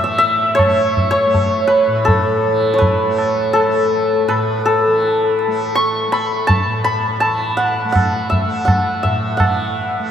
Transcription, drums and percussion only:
0.59 tabla na, tabla ge
0.97 tabla ge
1.34 tabla tin, tabla ge
2.08 tabla tin, tabla ge
2.82 tabla tin, tabla ge
3.19 tabla na
3.56 tabla na
4.29 tabla na
5.02 tabla tin
5.39 tabla na
5.76 tabla tin
6.13 tabla na
6.49 tabla tin, tabla ge
7.22 tabla na
7.96 tabla na, tabla ge
8.32 tabla ge
8.68 tabla na, tabla ge
9.04 tabla ge
9.40 tabla na, tabla ge

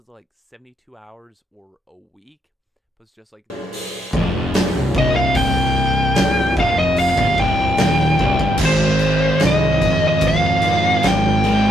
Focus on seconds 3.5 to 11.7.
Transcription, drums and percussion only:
3.73 open hi-hat
4.13 kick
4.54 snare, open hi-hat
4.95 kick
5.35 kick, open hi-hat
6.15 snare, open hi-hat
6.57 kick
6.96 open hi-hat
7.18 kick
7.38 kick
7.77 snare, open hi-hat
8.19 kick
8.39 kick
8.58 kick, crash
8.99 crash
9.40 snare, crash
9.81 kick, crash
10.21 kick, crash
10.62 crash
11.03 snare, crash
11.44 crash

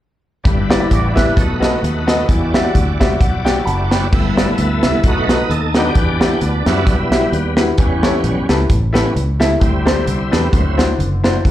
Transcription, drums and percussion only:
0.45 kick, closed hi-hat
0.70 snare, closed hi-hat
0.91 kick, closed hi-hat
1.17 kick, snare, closed hi-hat
1.37 kick, closed hi-hat
1.63 snare, closed hi-hat
1.84 closed hi-hat
2.08 snare, closed hi-hat
2.29 kick, closed hi-hat
2.54 snare, closed hi-hat
2.75 kick, closed hi-hat
3.01 kick, snare, closed hi-hat
3.21 kick, closed hi-hat
3.46 snare, closed hi-hat
3.67 closed hi-hat
3.91 snare, closed hi-hat
4.13 kick, crash
4.37 snare, closed hi-hat
4.58 closed hi-hat
4.83 snare, closed hi-hat
5.04 kick, closed hi-hat
5.29 snare, closed hi-hat
5.51 closed hi-hat
5.75 snare, closed hi-hat
5.95 kick, closed hi-hat
6.21 snare, closed hi-hat
6.41 closed hi-hat
6.66 snare, closed hi-hat
6.87 kick, closed hi-hat
7.12 snare, closed hi-hat
7.33 closed hi-hat
7.57 snare, closed hi-hat
7.78 kick, closed hi-hat
8.03 snare, closed hi-hat
8.24 closed hi-hat
8.49 snare, closed hi-hat
8.70 kick, closed hi-hat
8.95 snare, closed hi-hat
9.16 closed hi-hat
9.41 snare, closed hi-hat
9.61 kick, closed hi-hat
9.87 snare, closed hi-hat
10.07 closed hi-hat
10.33 snare, closed hi-hat
10.53 kick, closed hi-hat
10.79 snare, closed hi-hat
11.00 closed hi-hat
11.24 snare, closed hi-hat
11.45 kick, closed hi-hat

